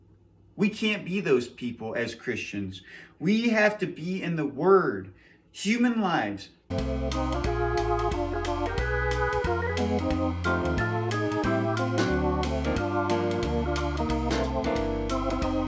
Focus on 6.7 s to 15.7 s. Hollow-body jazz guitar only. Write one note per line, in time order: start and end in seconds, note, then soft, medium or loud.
10.45 10.95 F3 medium
10.45 10.95 A3 medium
10.45 10.95 D#4 medium
10.45 10.95 G4 medium
11.45 11.63 G3 medium
11.45 11.63 C4 medium
11.45 11.64 E4 medium
11.99 12.41 F#3 medium
11.99 12.42 C4 medium
12.65 12.75 F3 medium
12.65 12.76 A#3 medium
12.65 12.76 D4 medium
13.10 13.60 F3 medium
13.10 13.60 A#3 medium
13.10 13.61 D4 medium
14.31 14.42 E3 medium
14.31 14.42 A#3 medium
14.31 14.42 D4 medium
14.65 15.07 E3 medium
14.65 15.07 A#3 medium
14.65 15.08 D4 medium